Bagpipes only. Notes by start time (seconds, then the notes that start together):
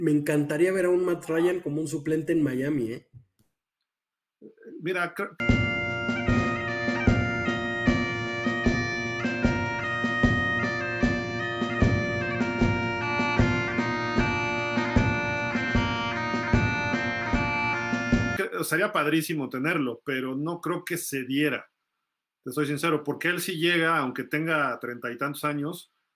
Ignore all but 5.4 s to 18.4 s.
Already playing: A#2 A#3 F5
6.16 F5 G5
6.27 D#5
6.56 F5
6.60 D#5
6.68 D5
6.96 A#5
7.00 G5
7.06 F5
7.46 D#5
7.86 D5
8.44 D#5
8.64 D5
9.20 C5 F5
9.43 A#4
9.79 D#5 F5
10.59 D5 F5
10.80 C5
11.01 D5
11.40 D#5
11.70 D#5 F5
11.81 D5
12.21 C5
12.30 C5 D5
12.40 A#4
13.01 D4
13.37 F4 G4
13.68 F4 G4
13.78 D#4
14.19 D4
14.77 D#4
14.85 F4
14.89 D#4
14.97 D4
15.52 C4 F4
15.75 A#3
16.12 D#4 F4
16.43 D#4 F4
16.53 D4
16.93 C4
17.22 D#4 F4
17.34 D4
17.74 F4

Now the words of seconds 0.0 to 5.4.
Me encantaría ver a un Matt Ryan como un suplente en Miami, ¿eh? Mira,